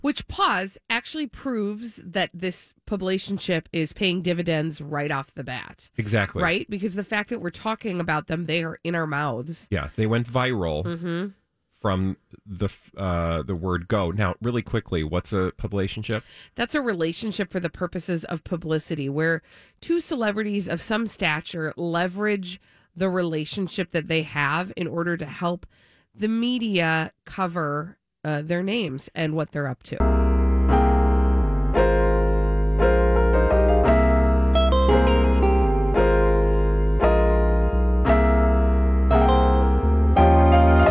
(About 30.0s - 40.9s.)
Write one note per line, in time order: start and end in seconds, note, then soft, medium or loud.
30.00 31.42 C2 medium
30.00 30.55 C3 medium
30.00 30.55 A#3 medium
30.00 30.56 G#4 medium
30.00 30.57 E5 medium
30.69 31.60 C3 medium
30.69 31.61 A#3 medium
30.69 31.61 G#4 medium
30.69 31.62 G5 medium
31.41 31.72 G1 medium
31.74 32.83 G#1 medium
31.74 32.65 G#3 medium
31.74 32.66 F4 medium
31.74 32.67 A#4 medium
31.78 32.67 C5 medium
32.79 33.47 A#1 loud
32.79 33.70 G#3 medium
32.79 33.15 F4 medium
32.79 33.14 A#4 medium
32.83 33.16 C5 medium
33.16 33.32 A#4 medium
33.33 33.50 D#4 soft
33.33 33.49 C5 medium
33.50 33.82 B1 medium
33.50 33.67 G4 medium
33.50 33.67 D#5 medium
33.68 33.85 G#4 soft
33.68 34.01 F5 medium
33.83 35.64 C2 medium
33.83 34.75 C3 medium
33.83 34.76 A#3 medium
33.83 34.77 G#4 medium
33.88 34.78 E5 medium
34.55 34.72 E5 medium
34.72 34.89 C5 medium
34.89 35.81 C3 medium
34.89 35.82 G#3 medium
34.89 35.81 A#3 medium
34.89 35.07 G#4 medium
34.93 35.83 C5 medium
35.07 35.24 A#4 medium
35.24 35.41 G#4 medium
35.42 35.93 G4 medium
35.62 35.93 G1 medium
35.94 36.98 G#1 loud
35.94 36.86 G#3 medium
35.94 36.87 F4 medium
35.94 36.87 A#4 medium
35.98 36.88 C5 medium
36.99 37.68 A#1 medium
36.99 37.91 G#3 medium
36.99 37.92 F4 medium
36.99 37.93 A#4 medium
37.03 37.93 D#5 medium
37.72 38.03 B1 medium
38.05 39.78 C2 medium
38.05 38.96 C3 medium
38.05 38.97 A#3 medium
38.05 38.98 G#4 medium
38.09 38.99 E5 medium
39.10 40.02 C3 medium
39.10 40.03 A#3 medium
39.10 40.03 G#4 medium
39.10 39.28 E5 medium
39.14 39.19 F#5 medium
39.21 40.07 G5 medium
39.29 39.63 C5 medium
39.63 40.13 A#4 medium
39.83 40.14 D2 medium
40.16 40.84 D#2 loud
40.16 40.91 F3 medium
40.16 40.91 G3 soft
40.16 40.91 A#3 medium
40.16 40.91 C#4 medium
40.16 40.91 F4 medium
40.16 40.91 G4 medium
40.16 40.91 D#5 medium
40.16 40.49 G5 loud
40.52 40.78 F5 medium
40.79 40.86 F5 medium
40.86 40.91 D#5 medium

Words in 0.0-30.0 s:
Which pause actually proves that this publicationship is paying dividends right off the bat. Exactly. Right? Because the fact that we're talking about them, they are in our mouths. Yeah, they went viral Mm-hmm. from the uh, the word go. Now, really quickly, what's a publicationship? That's a relationship for the purposes of publicity where two celebrities of some stature leverage the relationship that they have in order to help the media cover uh, their names and what they're up to.